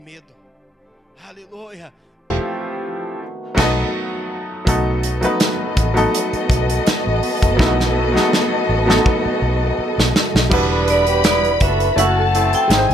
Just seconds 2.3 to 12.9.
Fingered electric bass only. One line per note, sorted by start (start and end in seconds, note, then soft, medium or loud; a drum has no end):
3.57 3.83 B1 loud
4.67 5.24 B1 medium
5.77 6.05 A1 medium
6.33 muted fingered electric bass stroke soft
6.50 6.78 B1 medium
6.87 muted fingered electric bass stroke soft
7.07 7.20 A1 medium
7.43 7.59 F#1 medium
7.59 8.16 B1 loud
8.69 8.97 A1 medium
9.26 muted fingered electric bass stroke soft
9.42 9.70 B1 loud
9.79 muted fingered electric bass stroke soft
9.98 10.11 B1 medium
10.35 10.48 B1 medium
10.51 11.57 E1 loud
11.61 11.89 F#1 loud
11.97 12.53 F#1 medium
12.70 12.85 G#1 loud
12.89 12.93 C2 medium